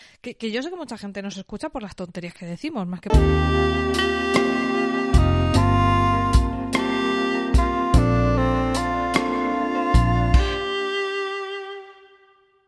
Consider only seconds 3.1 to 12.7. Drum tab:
CC |------|------|------|x-----|
HH |x-xx-x|x-xx-x|x-xx-x|------|
SD |---r--|---r--|---r--|------|
BD |o----o|--o--o|o----o|o-----|